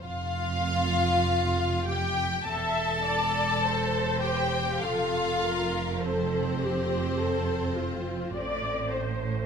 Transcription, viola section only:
X:1
M:4/4
L:1/8
Q:1/4=51
K:F
V:1 name="Viola section"
z4 e d c2 | A B A G A F d c |]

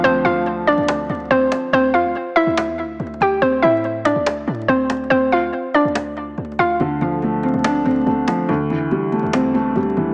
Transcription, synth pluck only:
X:1
M:4/4
L:1/8
Q:1/4=142
K:Dm
V:1 name="Synth pluck"
[Cc] [Ff] z [Dd]3 [Cc]2 | [Cc] [Ff] z [Ee]4 [Gg] | [Cc] [Ee] z [Dd]3 [Cc]2 | [Cc] [Ff] z [Dd]4 [Ff] |
z8 | z8 |]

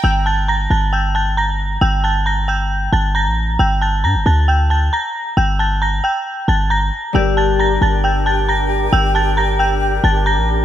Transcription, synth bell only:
X:1
M:4/4
L:1/8
Q:1/4=135
K:Gm
V:1 name="Synth bell"
[gg'] [aa'] [bb'] [aa'] [gg'] [aa'] [bb']2 | [gg'] [aa'] [bb'] [gg']2 [aa'] [bb']2 | [gg'] [aa'] [bb'] [aa'] [gg'] [aa'] [bb']2 | [gg'] [aa'] [bb'] [gg']2 [aa'] [bb']2 |
[gg'] [aa'] [bb'] [aa'] [gg'] [aa'] [bb']2 | [gg'] [aa'] [bb'] [gg']2 [aa'] [bb']2 |]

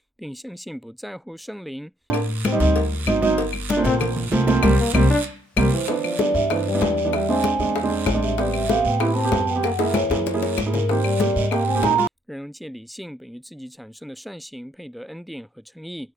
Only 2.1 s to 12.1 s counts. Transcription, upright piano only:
X:1
M:4/4
L:1/16
Q:1/4=192
K:Cmix
V:1 name="Upright piano"
z4 z [G,C_E] [G,CE]2 z4 [^F,CE] z [F,CE]2 | z4 z [F,A,B,C] [F,A,B,C]4 z2 [F,A,B,C] z [F,A,B,C]2 | [G,B,C]2 z2 [G,B,C]2 z6 [G,B,C]2 z2 | [K:Ephr] [E,B,D]3 z [E,B,D]3 z [E,B,D]2 z [E,B,D]3 z [E,B,D] |
z2 [^G,^B,D]3 z [G,B,D]2 z [G,B,D]3 z [G,B,D]2 z | [B,CG]3 z [B,CG]3 z [B,CG]2 z [B,CG]3 z [B,CG] | z2 [^A,E^G]3 z [A,EG]2 z [A,EG]3 z [A,EG]2 z | [_B,CG]3 z [B,CG]3 z [B,CG]2 z [B,CG]3 z2 |]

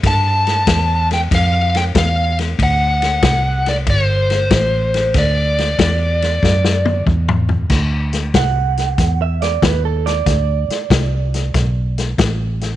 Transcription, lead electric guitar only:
X:1
M:4/4
L:1/8
Q:"Swing" 1/4=94
K:Dmix
V:1 name="Lead electric guitar"
a3 g =f g f z | f3 d c4 | d6 z2 | z8 |
z8 |]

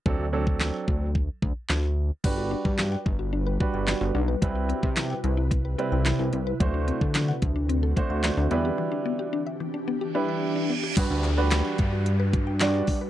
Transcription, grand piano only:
X:1
M:4/4
L:1/16
Q:1/4=110
K:G
V:1 name="Grand piano"
[F,CDA] z [F,CDA]4- [F,CDA] z8 z | [G,DFB]4- [G,DFB] z4 z [G,DFB]4 z2 | [G,CEB]4- [G,CEB] z4 z [G,CEB]4 z2 | [A,DFc]4- [A,DFc] z4 z [A,DFc]4 [G,DEB]2- |
[G,DEB]4 z6 [G,DEB]4 z2 | [G,DFB]2 z [G,DFB]4- [G,DFB] z4 [G,DFd]3 z |]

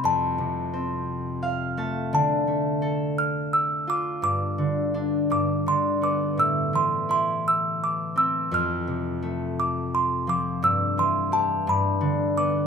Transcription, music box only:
X:1
M:6/8
L:1/8
Q:3/8=57
K:Flyd
V:1 name="Music box"
a4 z2 | a3 f' e' d' | d'3 d' c' d' | e' c' c' e' d' e' |
f'3 d' c' d' | e' c' a b2 d' |]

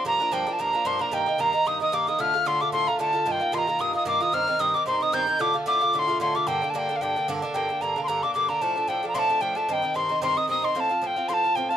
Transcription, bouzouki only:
X:1
M:4/4
L:1/8
Q:"Swing" 1/4=224
K:Gm
V:1 name="Bouzouki"
[G,,F,B,D] [F,B,D] [G,,F,B,D] [F,B,D] [G,,F,B,D] [F,B,D] [G,,F,B,D] [F,B,D] | [G,,E,B,E] [E,B,E] [G,,E,B,E] [E,B,E] [G,,E,B,E] [E,B,E] [G,,E,B,E] [E,B,E] | [A,,D,A,F] [D,A,F] [A,,D,A,F] [D,A,F] [A,,D,A,F] [D,A,F] [A,,D,A,F] [D,A,F] | [G,,E,B,F] [E,B,F] [G,,E,B,F] [E,B,F] [G,,E,B,F] [E,B,F] [G,,E,B,F] [E,B,F] |
[G,,E,CE] [E,CE] [G,,E,CE] [E,CE] [G,,E,CE] [E,CE] [G,,E,CE] E | [A,,D,A,F] [D,A,F] [A,,D,A,F] [D,A,F] [A,,D,A,F] [D,A,F] [A,,D,A,F] [D,A,F] | [G,,D,B,D] [D,B,D] [G,,D,B,D] [D,B,D] [G,,D,B,D] [D,B,D] [G,,D,B,D] [D,B,D] | [G,,D,B,D] [D,B,D] [G,,D,B,D] [D,B,D] [G,,D,B,D] [D,B,D] [G,,D,B,D] [D,B,D] |
[A,,F,A,D] [F,A,D] [A,,F,A,D] [F,A,D] [A,,F,A,D] [F,A,D] [A,,F,A,D] [F,A,D] | [G,,E,CE] [E,CE] [G,,E,CE] [E,CE] [G,,E,CE] [E,CE] [G,,E,CE] [E,CE] | [A,,F,CF] [F,CF] [A,,F,CF] [F,CF] [A,,F,CF] [F,CF] [A,,F,CF] [F,CF] |]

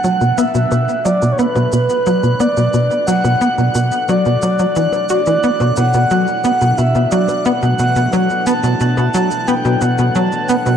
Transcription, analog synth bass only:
X:1
M:4/4
L:1/16
Q:1/4=89
K:Bm
V:1 name="Analog synth bass" clef=bass
F, B,, B, B,, B,, z F, B,, B, B,, B,, z F, B,, B, B,, | B,, z F, B,, B, B,, B,, z F, B,, F, F, E, z F E, | B, B,, B,, B,, F, z B, B,, B,, B,, F, z B, B,, B,, B,, | F, z B, B,, B,, B,, F, z B, B,, B,, B,, F, z B, B,, |]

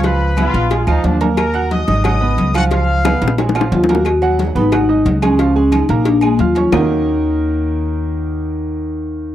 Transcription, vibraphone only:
X:1
M:4/4
L:1/8
Q:1/4=180
K:Ebm
V:1 name="Vibraphone"
z8 | z8 | z6 F G- | G2 z E3 z D- |
D D E2 =D B, F2 | E8- | E8 |]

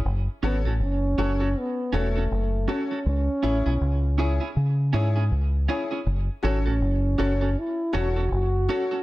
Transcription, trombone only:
X:1
M:4/4
L:1/8
Q:"Swing 16ths" 1/4=80
K:F#m
V:1 name="Trombone"
z B, C2 B, A,2 C | C4 z4 | z C3 E F F2 |]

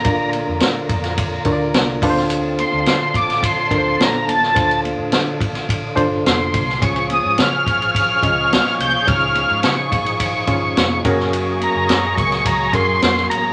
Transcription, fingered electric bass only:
X:1
M:4/4
L:1/16
Q:1/4=106
K:Dphr
V:1 name="Fingered electric bass" clef=bass
B,,,3 F,, z2 F,,4 D,,2 C,,2 D,,2- | D,,3 D,, D,2 A,,,4 D,,2 B,,,2 A,,,2 | D,,3 A,, D,2 A,,,4 G,,,2 F,,,2 C,,2 | _D,,3 _A,, _D,2 _A,,,4 D,,3 z C,, B,,, |
_D,,3 _A,, _D,2 _A,,,4 G,,,2 F,,,2 _G,,,2- | _G,,,3 G,,, _G,,2 _D,,2 D,,2 G,,2 F,,2 z2 |]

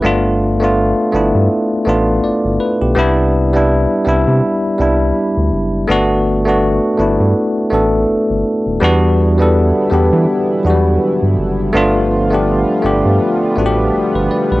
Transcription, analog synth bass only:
X:1
M:4/4
L:1/16
Q:"Swing 16ths" 1/4=82
K:G
V:1 name="Analog synth bass" clef=bass
G,,,4- G,,, z G,,, G,, z2 A,,,2 G,,, G,,, z B,,, | C,,4- C,, z C,, C, z2 C,,2 z D,, F,,,2 | G,,,4- G,,, z G,,, G,, z2 A,,,2 G,,, G,,, z ^D,,, | E,,4- E,, z E,, E, z2 E,,2 z G,, F,,,2 |
G,,,4- G,,, z G,,, G,, z2 A,,,2 G,,, G,,, z B,,, |]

